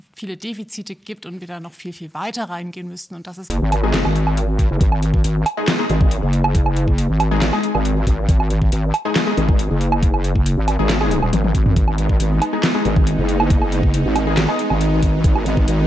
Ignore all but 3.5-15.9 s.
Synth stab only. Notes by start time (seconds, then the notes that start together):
3.83 G#3 D#4 G#4
5.57 G#3 D#4 G#4
5.79 G#3 D#4 G#4
7.31 G#3 D#4 G#4
7.53 G#3 D#4 G#4
9.05 G#3 D#4 G#4
9.27 G#3 D#4 G#4
10.79 G#3 D#4 G#4
11.01 G#3 D#4 G#4
12.53 G#3 D#4 G#4
12.75 G#3 D#4 G#4
14.27 G#3 D#4 G#4
14.49 G#3 D#4 G#4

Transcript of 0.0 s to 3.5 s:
viele Defizite gibt und wir da noch viel, viel weiter reingehen müssten und dass es